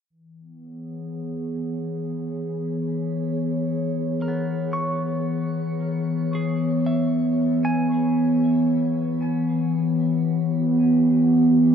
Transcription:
0.10 11.75 E3 medium
0.40 11.75 B3 medium
0.56 8.63 G#4 medium
0.62 11.26 C#5 medium
4.22 6.56 A#4 soft
4.28 7.92 B3 soft
4.73 7.06 C#6 medium
6.35 8.83 G#4 soft
6.86 7.85 E5 medium
7.65 8.84 G#5 medium
9.46 11.75 G4 medium

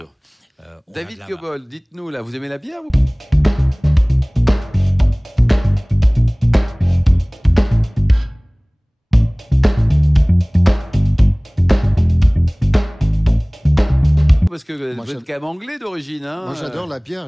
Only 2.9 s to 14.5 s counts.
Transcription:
2.93 3.03 C2 loud
2.93 kick medium
2.93 closed hi-hat medium
3.07 closed hi-hat soft
3.20 closed hi-hat medium
3.32 3.42 D2 medium
3.32 kick medium
3.32 closed hi-hat soft
3.45 kick loud
3.45 snare loud
3.45 clap medium
3.58 3.68 C2 medium
3.58 closed hi-hat soft
3.72 closed hi-hat medium
3.84 3.93 D2 medium
3.84 snare soft
3.84 closed hi-hat soft
3.97 kick loud
3.97 closed hi-hat medium
4.09 4.19 C2 medium
4.09 closed hi-hat soft
4.22 closed hi-hat medium
4.35 4.45 A#1 loud
4.35 closed hi-hat medium
4.48 kick loud
4.48 snare loud
4.48 clap loud
4.62 closed hi-hat soft
4.74 5.00 F#1 medium
4.74 open hi-hat medium
4.86 closed hi-hat soft
4.99 5.09 G1 loud
4.99 kick loud
4.99 closed hi-hat medium
5.12 closed hi-hat soft
5.25 closed hi-hat medium
5.37 5.48 A#1 medium
5.37 kick medium
5.37 closed hi-hat soft
5.50 kick medium
5.50 snare loud
5.50 clap medium
5.64 5.74 G1 medium
5.64 closed hi-hat soft
5.77 closed hi-hat medium
5.90 6.00 G1 medium
5.90 closed hi-hat soft
6.02 kick loud
6.02 closed hi-hat medium
6.15 6.26 A#1 medium
6.15 closed hi-hat soft
6.28 closed hi-hat medium
6.41 6.52 A#1 medium
6.41 closed hi-hat medium
6.54 kick loud
6.54 snare loud
6.54 clap loud
6.68 closed hi-hat medium
6.80 6.99 F1 medium
6.80 open hi-hat medium
6.93 closed hi-hat soft
7.06 7.16 F1 loud
7.06 kick loud
7.06 closed hi-hat medium
7.20 closed hi-hat soft
7.32 closed hi-hat medium
7.44 7.54 E1 medium
7.44 kick medium
7.44 closed hi-hat soft
7.57 kick loud
7.57 snare loud
7.57 clap medium
7.71 7.81 A1 medium
7.71 closed hi-hat soft
7.84 closed hi-hat medium
7.96 8.06 G1 medium
7.96 closed hi-hat soft
8.09 kick loud
8.09 crash medium
9.13 9.23 A1 loud
9.13 kick loud
9.13 closed hi-hat medium
9.39 closed hi-hat medium
9.52 9.61 C2 medium
9.52 closed hi-hat soft
9.64 kick loud
9.64 snare loud
9.64 clap medium
9.77 9.87 A1 medium
9.77 closed hi-hat soft
9.90 10.19 D2 medium
9.90 closed hi-hat medium
10.03 closed hi-hat soft
10.15 kick loud
10.15 closed hi-hat medium
10.29 10.38 F2 medium
10.41 closed hi-hat medium
10.54 10.64 F2 loud
10.54 closed hi-hat soft
10.67 kick loud
10.67 snare loud
10.67 clap loud
10.80 closed hi-hat soft
10.93 11.13 G1 loud
10.93 closed hi-hat medium
11.05 closed hi-hat soft
11.18 11.29 G1 loud
11.18 kick loud
11.18 closed hi-hat medium
11.45 closed hi-hat medium
11.57 11.67 F1 medium
11.57 closed hi-hat soft
11.70 kick medium
11.70 snare loud
11.70 clap medium
11.83 11.93 G1 medium
11.83 closed hi-hat soft
11.97 12.25 E1 loud
11.97 closed hi-hat medium
12.10 closed hi-hat soft
12.22 kick loud
12.22 closed hi-hat medium
12.36 12.45 E1 medium
12.48 closed hi-hat medium
12.61 12.71 G1 medium
12.61 closed hi-hat medium
12.74 kick loud
12.74 snare loud
12.74 clap medium
13.01 13.27 G#1 loud
13.01 closed hi-hat medium
13.13 closed hi-hat soft
13.26 13.36 A1 loud
13.26 kick medium
13.26 closed hi-hat medium
13.40 closed hi-hat soft
13.53 closed hi-hat medium
13.65 13.74 D2 medium
13.65 closed hi-hat soft
13.78 kick loud
13.78 snare loud
13.78 clap medium
13.90 13.99 C2 medium
14.03 14.31 D2 loud
14.03 closed hi-hat medium
14.17 snare soft
14.17 closed hi-hat soft
14.29 kick loud
14.29 closed hi-hat medium
14.42 14.47 F2 medium

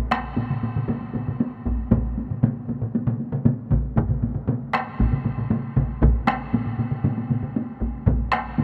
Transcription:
0.11 taiko rim medium
0.11 taiko high soft
0.24 taiko high soft
0.36 taiko low-mid medium
0.36 taiko mid medium
0.36 taiko high medium
0.50 taiko low-mid medium
0.50 taiko mid medium
0.50 taiko high soft
0.63 taiko low-mid medium
0.63 taiko mid medium
0.63 taiko high soft
0.76 taiko low-mid medium
0.76 taiko mid medium
0.76 taiko high soft
0.88 taiko low-mid medium
0.88 taiko mid medium
0.88 taiko high medium
1.01 taiko high soft
1.14 taiko low-mid medium
1.14 taiko mid medium
1.14 taiko high soft
1.27 taiko low-mid medium
1.27 taiko mid medium
1.27 taiko high soft
1.40 taiko high medium
1.53 taiko high soft
1.66 taiko medium
1.66 taiko high soft
1.79 taiko high soft
1.91 taiko medium
1.91 taiko low-mid medium
1.91 taiko mid medium
1.91 taiko high medium
2.05 taiko high soft
2.18 taiko high medium
2.30 taiko low-mid medium
2.30 taiko mid medium
2.30 taiko high soft
2.43 taiko low-mid medium
2.43 taiko mid medium
2.43 taiko high medium
2.56 taiko high soft
2.68 taiko low-mid medium
2.68 taiko mid medium
2.68 taiko high soft
2.81 taiko low-mid medium
2.81 taiko mid medium
2.81 taiko high soft
2.95 taiko high medium
3.07 taiko low-mid medium
3.07 taiko mid medium
3.07 taiko high soft
3.20 taiko high soft
3.32 taiko low-mid medium
3.32 taiko mid medium
3.32 taiko high soft
3.45 taiko low-mid medium
3.45 taiko mid medium
3.45 taiko high medium
3.59 taiko high soft
3.71 taiko medium
3.71 taiko low-mid medium
3.71 taiko mid medium
3.71 taiko high soft
3.84 taiko high soft
3.97 taiko medium
3.97 taiko low-mid medium
3.97 taiko mid medium
3.97 taiko high medium
4.09 taiko low-mid medium
4.09 taiko mid medium
4.09 taiko high soft
4.22 taiko low-mid medium
4.22 taiko mid medium
4.22 taiko high soft
4.35 taiko low-mid medium
4.35 taiko mid medium
4.35 taiko high soft
4.48 taiko low-mid medium
4.48 taiko mid medium
4.48 taiko high medium
4.73 taiko rim medium
4.73 taiko high soft
4.87 taiko high soft
4.99 taiko medium
4.99 taiko low-mid medium
4.99 taiko mid medium
4.99 taiko high medium
5.12 taiko low-mid medium
5.12 taiko mid medium
5.12 taiko high soft
5.25 taiko low-mid medium
5.25 taiko mid medium
5.25 taiko high soft
5.38 taiko low-mid medium
5.38 taiko mid medium
5.38 taiko high soft
5.51 taiko low-mid medium
5.51 taiko mid medium
5.51 taiko high medium
5.64 taiko high soft
5.76 taiko medium
5.76 taiko low-mid medium
5.76 taiko mid medium
5.76 taiko high medium
5.89 taiko high soft
6.02 taiko medium
6.02 taiko low-mid medium
6.02 taiko mid medium
6.02 taiko high medium
6.15 taiko high soft
6.27 taiko rim medium
6.27 taiko high medium
6.40 taiko high soft
6.53 taiko low-mid medium
6.53 taiko mid medium
6.53 taiko high medium
6.65 taiko low-mid medium
6.65 taiko mid medium
6.65 taiko high soft
6.78 taiko low-mid medium
6.78 taiko mid medium
6.78 taiko high soft
6.91 taiko low-mid medium
6.91 taiko mid medium
6.91 taiko high soft
7.04 taiko low-mid medium
7.04 taiko mid medium
7.04 taiko high medium
7.17 taiko high soft
7.30 taiko low-mid medium
7.30 taiko mid medium
7.30 taiko high soft
7.42 taiko low-mid medium
7.42 taiko mid medium
7.42 taiko high soft
7.56 taiko high medium
7.69 taiko high soft
7.81 taiko medium
7.81 taiko high soft
7.95 taiko high soft
8.06 taiko medium
8.06 taiko low-mid medium
8.06 taiko mid loud
8.06 taiko high medium
8.20 taiko high soft
8.32 taiko rim medium
8.32 taiko high soft
8.46 taiko high soft
8.58 taiko low-mid medium
8.58 taiko mid medium
8.58 taiko high medium

